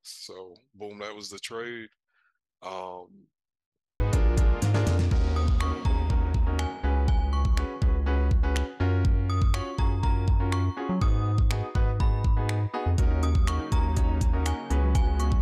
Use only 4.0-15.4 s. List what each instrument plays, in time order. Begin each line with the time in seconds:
Already playing: supersaw synth D#3 G#3 B3 F#4, grand piano D#4 F#4 G#4 B4
4.01 analog synth bass G#2
4.13 analog synth bass A#1, supersaw synth D3 A#3 F4, grand piano D4 F4 G#4 A#4, kick, closed hi-hat
4.37 grand piano D4 F4 G#4 A#4, kick, closed hi-hat
4.62 analog synth bass G#2, snare, closed hi-hat
4.74 grand piano D4 F4 G#4 A#4, snare
4.87 analog synth bass F2, snare, closed hi-hat
4.99 snare
5.11 analog synth bass D#2, grand piano C#4 D#4 F#4 A#4, kick, downlifter
5.36 synth bell D#6
5.48 kick
5.60 grand piano C#4 D#4 F#4 A#4, synth bell C#6, finger snap
5.85 analog synth bass D#2, grand piano C#4 D#4 F#4 G#4, synth bell A#5, kick
6.10 grand piano C#4 D#4 F#4 A#4, kick
6.34 kick
6.47 grand piano C#4 D#4 F#4 A#4
6.59 synth bell G#5, finger snap
6.83 analog synth bass C#2, grand piano C#4 F#4 G#4 B4
7.08 synth bell G#5, kick
7.33 synth bell C#6
7.45 kick
7.57 grand piano C#4 F#4 G#4 B4, finger snap
7.82 analog synth bass C#2, grand piano C#4 F#4 G#4 B4, kick
8.06 grand piano C#4 F#4 G#4 B4
8.31 kick
8.43 grand piano C#4 F#4 G#4 B4
8.56 finger snap
8.80 analog synth bass F#2, grand piano C#4 F4 F#4 A#4
9.05 kick
9.30 synth bell D#6
9.42 kick
9.54 grand piano C#4 F4 F#4 C#5, synth bell C#6, finger snap
9.78 analog synth bass F#2, grand piano C#4 F4 F#4 G#4, synth bell A#5, kick
10.03 grand piano C#4 F4 F#4 A#4, synth bell A#5, kick
10.28 kick
10.40 grand piano C#4 F4 F#4 A#4
10.52 synth bell C#6, finger snap
10.77 grand piano C#4 F4 F#4 G#4
10.89 analog synth bass F#3
11.01 analog synth bass G#2, grand piano B3 D#4 F#4 G#4, synth bell D#6, kick
11.38 kick
11.50 grand piano B3 D#4 F#4 G#4, finger snap
11.75 analog synth bass G#2, grand piano B3 D#4 F#4 B4, kick
12.00 grand piano B3 D#4 F#4 G#4, synth bell B5, kick
12.24 kick
12.37 grand piano B3 D#4 F#4 G#4
12.49 finger snap
12.74 grand piano B3 D#4 F#4 G#4
12.86 analog synth bass F2
12.98 analog synth bass D#2, supersaw synth C#3 F#3 A#3 D#4, grand piano C#4 D#4 F#4 A#4, synth pluck F#4, kick, closed hi-hat
13.10 synth pluck D#4
13.23 synth pluck C#4, synth bell D#6, closed hi-hat
13.35 synth pluck F#3, kick
13.47 grand piano C#4 D#4 F#4 A#4, synth bell C#6, finger snap, closed hi-hat
13.60 synth pluck D#4
13.72 analog synth bass D#2, grand piano C#4 D#4 F#4 A#4, synth pluck C#4, synth bell A#5, kick, closed hi-hat
13.84 synth pluck F#3
13.96 grand piano C#4 D#4 F#4 C#5, kick, closed hi-hat
14.09 synth pluck D#4
14.21 synth pluck C#4, kick, closed hi-hat
14.33 grand piano C#4 D#4 F#4 A#4
14.46 synth pluck F#4, synth bell G#5, finger snap, closed hi-hat
14.70 analog synth bass C#2, supersaw synth G#3 B3 F#4, synth pluck B3, grand piano C#4 F#4 G#4 B4, closed hi-hat
14.83 synth pluck F#3
14.95 synth pluck F#4, synth bell G#5, kick, closed hi-hat
15.07 synth pluck C#4
15.20 synth pluck B3, synth bell C#6, closed hi-hat
15.32 synth pluck F#3, kick